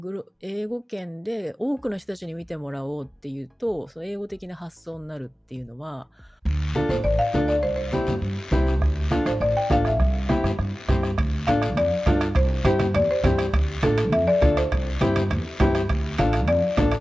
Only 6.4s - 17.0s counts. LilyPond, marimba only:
\new Staff \with { instrumentName = "Marimba" } { \time 4/4 \key d \minor \tempo 4 = 204 r4. c''8 d''8 f''4 d''8 | c''8 c''2 r4. | r4. c''8 d''8 g''8 f''8 e''8~ | e''2. r4 |
r4 f''4 d''2 | c''4 c''4 d''8 c''4 r8 | r4 a'4 e''8 d''4 c''8~ | c''2~ c''8 r4. |
r4 f''4 d''2 | }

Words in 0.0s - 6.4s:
英語圏で多くの人たちに見てもらおうっていうとその英語的な発想になるっていうのは